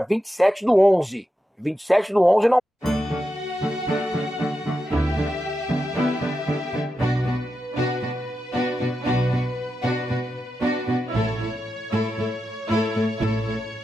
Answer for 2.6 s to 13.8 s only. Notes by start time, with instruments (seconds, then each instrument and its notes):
2.84 double bass section D2, cello section D3, viola section A3 D4, violin section F#4 F#5, triangle
3.10 cello section D3, viola section A3 C#4
3.62 cello section D3, viola section A3
3.87 cello section D3, viola section A3 D4
4.14 cello section D3, viola section A3 C#4
4.39 cello section D3, viola section A3 D4
4.66 cello section D3, viola section A3
4.92 double bass section D2, cello section D3, viola section B3 E4, violin section G4 E5
5.17 cello section D3, viola section B3 D4
5.69 cello section D3, viola section B3
5.96 cello section D3, viola section B3 E4
6.22 cello section D3, viola section B3 D4
6.48 cello section D3, viola section B3 E4
6.74 cello section D3, viola section B3
6.99 double bass section B1, cello section B2, viola section D4, violin section F#4 B4
7.24 cello section B2, viola section D4, violin section F#4
7.77 cello section B2, viola section D4, violin section F#4
8.02 cello section B2, viola section D4, violin section F#4
8.53 cello section B2, viola section D4, violin section F#4
8.79 cello section B2, viola section D4, violin section F#4
9.04 double bass section B1, cello section B2, viola section D4, violin section F#4
9.30 cello section B2, viola section D4, violin section F#4
9.83 cello section B2, viola section D4, violin section F#4
10.09 cello section B2, viola section D4, violin section F#4
10.61 cello section B2, viola section D4, violin section F#4
10.87 cello section B2, viola section D4, violin section F#4
11.13 double bass section A1, cello section A2, viola section E4, violin section A4 C#5
11.39 cello section A2, viola section E4, violin section A4
11.91 cello section A2, viola section E4, violin section A4
12.18 cello section A2, viola section E4, violin section A4
12.69 cello section A2, viola section E4, violin section A4
12.94 cello section A2, viola section E4, violin section A4
13.20 double bass section A1, cello section A2, viola section E4, violin section A4
13.45 cello section A2, viola section E4, violin section A4